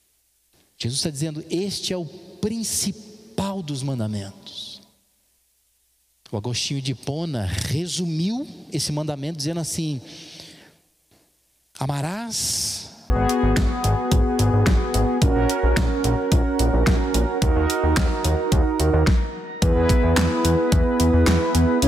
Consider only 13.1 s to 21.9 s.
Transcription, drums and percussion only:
13.29 closed hi-hat medium
13.57 kick loud
13.57 snare loud
13.57 closed hi-hat medium
13.84 closed hi-hat medium
14.12 kick loud
14.12 closed hi-hat medium
14.39 closed hi-hat medium
14.66 kick loud
14.66 snare loud
14.66 closed hi-hat medium
14.94 closed hi-hat medium
15.22 kick loud
15.22 closed hi-hat medium
15.50 closed hi-hat medium
15.77 kick loud
15.77 snare loud
15.77 closed hi-hat medium
16.04 closed hi-hat medium
16.32 kick loud
16.32 closed hi-hat medium
16.59 closed hi-hat medium
16.87 kick loud
16.87 snare loud
16.87 closed hi-hat medium
17.14 closed hi-hat medium
17.42 kick loud
17.42 closed hi-hat medium
17.70 closed hi-hat medium
17.97 kick loud
17.97 snare loud
17.97 clap medium
17.97 closed hi-hat medium
18.24 closed hi-hat medium
18.52 kick loud
18.52 closed hi-hat medium
18.80 closed hi-hat medium
19.07 kick loud
19.07 snare medium
19.62 kick loud
19.62 closed hi-hat medium
19.89 kick loud
19.89 closed hi-hat medium
20.17 snare loud
20.17 clap medium
20.17 closed hi-hat medium
20.45 closed hi-hat medium
20.72 kick loud
20.72 closed hi-hat medium
21.00 closed hi-hat medium
21.27 snare loud
21.27 clap medium
21.27 closed hi-hat medium
21.55 closed hi-hat medium
21.82 closed hi-hat medium

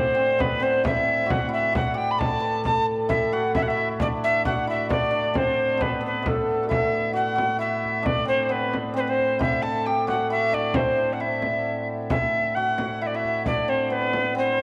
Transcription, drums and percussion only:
0.40 frame drum medium
0.63 frame drum soft
0.85 frame drum medium
1.08 frame drum soft
1.30 frame drum medium
1.75 frame drum medium
2.21 frame drum medium
2.65 frame drum medium
3.10 frame drum medium
3.55 frame drum medium
4.00 frame drum medium
4.45 frame drum medium
4.90 frame drum medium
5.35 frame drum medium
5.81 frame drum medium
6.26 frame drum medium
6.49 frame drum soft
6.71 frame drum medium
7.38 frame drum medium
7.84 frame drum soft
8.06 frame drum medium
8.74 frame drum medium
9.19 frame drum soft
9.41 frame drum medium
10.08 frame drum medium
10.53 frame drum soft
10.74 frame drum medium
11.42 frame drum medium
12.10 frame drum medium
12.78 frame drum medium
13.24 frame drum soft
13.46 frame drum medium
14.13 frame drum medium
14.59 frame drum soft

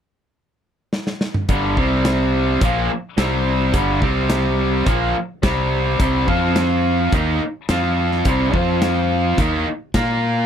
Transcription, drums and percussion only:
0.93 snare medium
1.07 snare medium
1.21 snare medium
1.34 mid tom medium
1.49 kick loud
1.49 closed hi-hat medium
1.77 kick medium
2.05 snare loud
2.05 closed hi-hat medium
2.61 kick loud
2.61 closed hi-hat medium
3.18 snare loud
3.18 closed hi-hat medium
3.74 kick loud
3.74 closed hi-hat medium
4.02 kick medium
4.30 snare loud
4.30 closed hi-hat medium
4.86 kick loud
4.86 closed hi-hat medium
5.43 kick medium
5.43 snare loud
5.43 closed hi-hat medium
6.00 kick loud
6.00 closed hi-hat medium
6.28 kick medium
6.56 snare loud
6.56 closed hi-hat medium
7.12 kick loud
7.12 closed hi-hat medium
7.69 snare loud
7.69 closed hi-hat medium
8.12 snare soft
8.25 kick loud
8.25 closed hi-hat medium
8.54 kick medium
8.82 snare loud
8.82 closed hi-hat medium
9.38 kick loud
9.38 closed hi-hat medium
9.94 kick medium
9.94 snare loud
9.94 closed hi-hat medium

